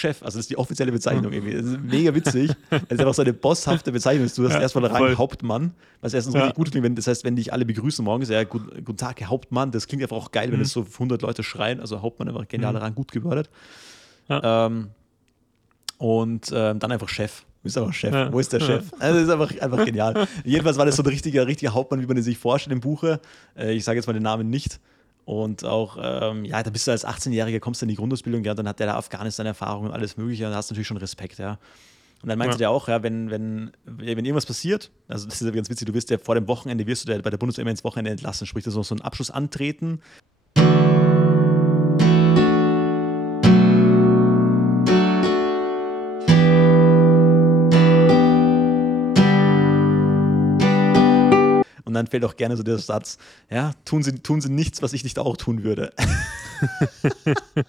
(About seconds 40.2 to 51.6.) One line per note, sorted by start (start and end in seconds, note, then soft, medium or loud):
40.56 42.02 D3 medium
40.56 41.98 E3 medium
40.56 42.00 A3 medium
40.56 42.01 D4 medium
40.56 42.01 F#4 medium
41.99 42.35 E3 medium
41.99 42.36 A3 soft
41.99 42.36 D4 soft
41.99 42.35 F#4 medium
42.36 43.44 A3 soft
42.36 43.45 D4 soft
42.36 43.45 F#4 soft
43.43 44.87 B2 medium
43.43 44.85 F#3 medium
43.43 44.86 A3 medium
43.43 44.88 D4 medium
43.43 44.87 F#4 medium
44.86 45.22 F#3 medium
44.86 45.22 A3 medium
44.86 45.23 D4 medium
44.86 45.22 F#4 medium
45.23 46.29 A3 soft
45.23 46.29 D4 soft
45.23 46.30 F#4 soft
46.28 47.70 E3 medium
46.28 47.73 B3 medium
46.28 47.73 D4 medium
46.28 47.73 G4 medium
47.72 48.08 E3 medium
47.72 48.09 B3 medium
47.72 48.08 D4 medium
47.72 48.08 G4 medium
48.09 49.17 B3 soft
48.09 49.17 D4 soft
48.09 49.18 G4 soft
49.16 50.59 G2 medium
49.16 51.63 D3 medium
49.16 50.59 G3 medium
49.16 50.60 B3 medium
49.16 50.61 D4 medium
49.16 50.61 G4 medium
50.60 50.95 G3 medium
50.60 50.94 B3 medium
50.60 50.93 D4 medium
50.60 50.93 G4 medium
50.94 51.63 G3 soft
50.94 51.63 B3 soft
50.94 51.63 D4 soft
50.94 51.63 G4 medium
51.32 51.63 G4 medium